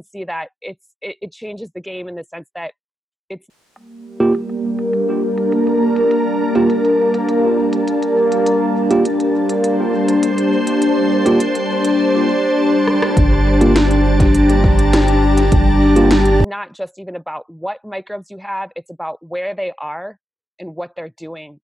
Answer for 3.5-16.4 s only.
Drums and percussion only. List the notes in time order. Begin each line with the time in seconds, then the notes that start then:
3.76 closed hi-hat
4.20 closed hi-hat
4.35 closed hi-hat
4.49 closed hi-hat
4.79 closed hi-hat
4.93 closed hi-hat
5.38 closed hi-hat
5.52 closed hi-hat
5.67 closed hi-hat
5.96 closed hi-hat
6.11 closed hi-hat
6.55 closed hi-hat
6.70 closed hi-hat
6.85 closed hi-hat
7.14 closed hi-hat
7.29 closed hi-hat
7.73 closed hi-hat
7.88 closed hi-hat
8.02 closed hi-hat
8.32 closed hi-hat
8.46 closed hi-hat
8.91 closed hi-hat
9.05 closed hi-hat
9.20 closed hi-hat
9.50 closed hi-hat
9.64 closed hi-hat
10.08 closed hi-hat
10.23 closed hi-hat
10.38 closed hi-hat
10.67 closed hi-hat
10.82 closed hi-hat
11.26 closed hi-hat
11.40 closed hi-hat
11.55 closed hi-hat
11.85 closed hi-hat
12.87 cross-stick
13.02 cross-stick
13.17 kick, closed hi-hat
13.61 closed hi-hat
13.76 snare, closed hi-hat
13.91 closed hi-hat
14.20 kick, closed hi-hat
14.34 closed hi-hat
14.49 closed hi-hat
14.64 kick
14.79 closed hi-hat
14.93 snare, closed hi-hat
15.08 closed hi-hat
15.37 closed hi-hat
15.52 kick, closed hi-hat
15.96 closed hi-hat
16.11 snare, closed hi-hat
16.26 closed hi-hat
16.40 kick